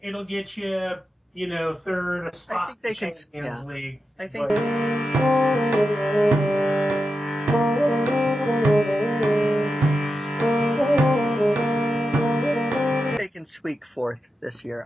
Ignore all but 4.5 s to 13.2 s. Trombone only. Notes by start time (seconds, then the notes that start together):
4.58 A#3
5.16 C4
5.55 A#3
5.74 G#3
5.87 G#3
5.94 G3
6.13 G#3
6.34 G3
7.51 A#3
7.78 D4
7.88 A#3
8.08 C4
8.37 C4
8.46 A#3
8.65 G#3
8.83 G3
9.04 A#3
9.23 G#3
10.40 A#3
10.77 D4
10.81 C4
10.87 D4
10.96 C4
11.16 A#3
11.37 G#3
11.56 A#3
12.15 A#3
12.44 D4
12.53 A#3
12.73 C4
13.02 C4
13.12 A#3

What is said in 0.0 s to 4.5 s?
It'll get you you know, third a spot I think they can, Champions yeah. League. I think but...